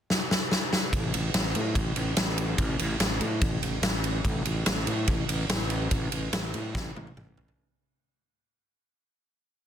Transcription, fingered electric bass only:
0.93 A1
1.13 A1
1.34 A1
1.55 A2
1.75 A1
1.96 A1
2.17 A1
2.58 A1
2.80 A1
3.00 A1
3.20 A2
3.42 A1
3.62 A1
3.82 A1
4.25 A1
4.45 A1
4.67 A1
4.87 A2
5.08 A1
5.28 A1
5.49 A1
5.91 A1
6.12 A1
6.33 A1
6.54 A2
6.75 A1
6.95 A1
7.16 A1

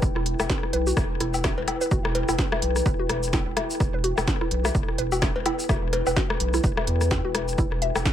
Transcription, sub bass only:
0.02 E1
0.40 E1
0.73 B1
0.97 E1
1.21 E1
1.58 E1
1.91 E1
2.29 E1
2.62 B1
2.86 E1
3.09 E1
3.47 E1
3.80 E1
4.18 E1
4.51 B1
4.75 E1
4.98 E1
5.36 E1
5.69 E1
6.07 E1
6.40 B1
6.64 E1
6.87 E2
7.25 E1
7.58 E1
7.95 E1

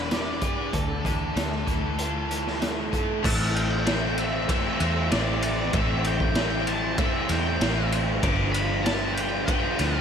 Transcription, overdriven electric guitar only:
Already playing: E3 D4
0.10 B3
0.42 G#4
0.73 D3
1.04 E3
1.36 A3
1.66 E3
1.98 F4
2.29 E3
2.61 A3
2.92 A4
3.22 A2 E3 A3 C4 E4
3.84 E3 A3 C4 E4
4.48 A2 E3 A3 C4 E4
4.79 A3 C4 E4
5.12 E3 A3 C4 E4
5.74 A2 E3 A3 C4 E4
6.35 E3 A3 C4 E4
6.98 A2 E3 A3 C4 E4
7.30 A3 C4 E4
7.60 E3 A3 C4 E4
8.23 G2 D3 F3 B3 F4
8.85 D3 F3 B3 F4
9.47 G2 D3 F3 B3 F4
9.78 F3 B3 F4

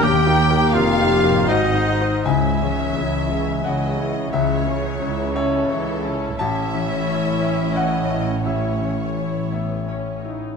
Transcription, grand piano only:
0.03 D#2
0.26 D#4 G4 A#4
0.50 D#4 G4 A#4
0.74 D#4 G4 A#4
0.98 D#4 G4 A#4
1.23 D#4 G4 A#4
1.49 G#2
1.74 D#4 F#4 C5
2.01 D#4 F#4 C5
2.25 C#2 G#5
2.62 C#4
2.96 C#5
3.32 E5
3.64 C#5 F#5
4.00 E4
4.33 C#2 E5
4.68 C#4
5.02 C#5
5.35 C#5 E5
5.70 C#5
6.05 E4
6.39 A1 A5
6.75 C#4
7.08 C#5
7.42 E5
7.75 C#5 F#5
8.10 E4
8.45 A1 E5
8.82 C#4
9.17 C#5
9.52 E5
9.89 C#5
10.24 E4

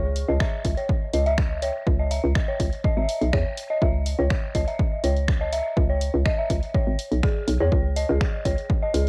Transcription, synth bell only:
0.28 D#5
0.40 E5
0.77 C#5
1.14 D#5
1.26 E5
1.62 C#5
1.99 D#5
2.11 E5
2.48 C#5
2.84 D#5
2.97 E5
3.33 C#5
3.70 D#5
3.82 E5
4.19 C#5
4.55 D#5
4.68 E5
5.04 C#5
5.41 D#5
5.52 E5
5.90 C#5
6.26 D#5
6.38 E5
6.74 C#5
7.23 G#4
7.60 C#5
7.96 D#5
8.09 G#4
8.45 C#5
8.82 D#5
8.94 G#4

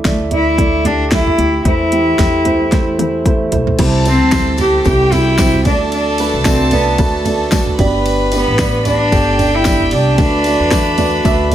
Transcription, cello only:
0.06 A3
0.33 E4
0.86 D4
1.13 E4
1.66 E4
4.08 C4
4.61 G4
4.87 G4
5.13 E4
5.67 D4
5.93 D4
6.46 C4
6.72 B3
7.00 A3
8.34 B3
8.87 D4
9.55 E4
9.93 D4

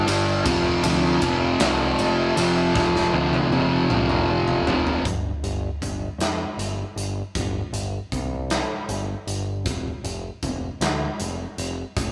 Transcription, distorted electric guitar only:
0.06 G2 D3 G3
0.44 F2 C3 F3
0.83 F2 C3 F3
1.21 F2 C3 F3
1.60 F2 C3 F3
2.36 F2 C3 F3
2.75 F2 C3 F3
3.13 F2 C3 F3
3.52 F2 C3 F3
3.89 F2 C3 F3
4.67 F2 C3 F3

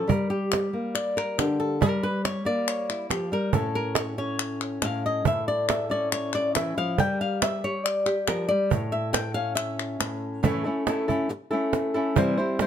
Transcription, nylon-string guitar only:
0.07 G3 A#4
0.30 G4
0.53 G4
0.73 A#3
0.95 D5
1.17 A#4
1.38 D3 G4
1.60 A4
1.81 G3 A#4
2.03 B4
2.25 C#5
2.45 A#3 D5
2.69 C#5
2.90 E4
3.10 F3 G4
3.32 G3 A#4
3.53 A2 C#4 A4
3.75 A#4
3.97 C#5
4.18 C#4 C#5
4.82 A2 F5
5.06 D#5
5.25 A2 E5
5.48 D5
5.69 E5
5.90 C#4 D5
6.12 C#5
6.35 D5
6.55 E3 E5
6.77 F3 F5
6.98 G3 G4 A#4 G5
7.21 F5
7.42 E5
7.64 G4 C#5
7.85 D5
8.06 G4
8.28 F3 A#4
8.48 G3 D5
8.70 A2 C#5
8.92 E5
9.13 G5
9.34 C#4 F5
9.55 E5
10.00 A2
10.43 A2 E3 A3 C#4 E4 A4
10.64 A3 C#4 E4 A4
10.86 A3 C#4 E4 A4
11.08 A3 C#4 E4 A4
11.29 muted nylon-string guitar stroke
11.51 A3 C#4 E4 A4
11.94 A3 C#4 E4 A4
12.16 C3 E3 G3 C4 E4 C5
12.37 G3 C4 E4 C5
12.60 G3 C4 E4 C5

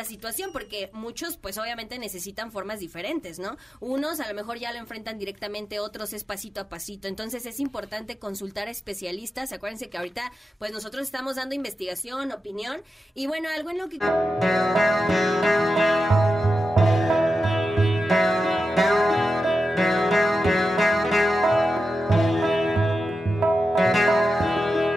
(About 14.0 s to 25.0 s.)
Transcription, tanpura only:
Already playing: E2 B2 E3
14.37 B2
14.98 E3
15.58 E3
16.17 E2
16.77 B2
17.37 E3
17.96 E3
18.56 E2
19.16 B2
19.74 E3
20.32 E3
20.91 E2
21.51 B2
22.10 E3
22.68 E3
23.27 E2
23.85 B2
24.44 E3

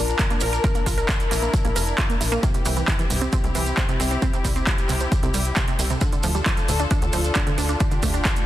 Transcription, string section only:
Already playing: D4 F4 A#4
0.64 E4
2.43 C4 E4 G4
6.01 D4 F4 A4
7.81 G4

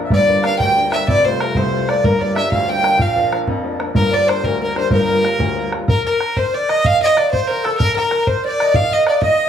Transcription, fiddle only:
0.14 D5
0.46 F5
0.59 G5
0.92 E5
1.08 D5
1.25 C5
1.41 A#4
1.57 C5
1.89 D5
2.05 A#4
2.22 D5
2.37 E5
2.51 F5
2.69 G5
3.01 F5
3.96 A#4
4.14 D5
4.28 C5
4.45 A#4
4.63 A#4
4.77 C5
4.93 A#4
5.89 A#4
6.06 A#4
6.37 C5
6.54 D5
6.69 D#5
6.86 F5
7.02 D#5
7.17 D5
7.31 C5
7.43 A#4 C5
7.65 A4
7.77 A#4
7.96 A#4
8.23 A#4
8.27 C5
8.45 D5
8.76 F5
8.93 D#5
9.08 D5
9.22 D#5

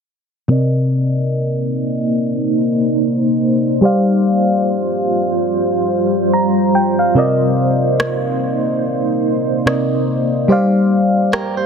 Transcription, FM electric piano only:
0.48 C3 C4 A#4 D5 D#5
3.81 G3 G4 C5 D5
3.85 F5
6.33 A#5
6.75 G5
6.99 F5
7.15 C3 C4 A#4 D5
7.19 D#5
9.66 C3 C4 A#4 D5 D#5
10.48 G3 G4 C5 D5
10.52 F5

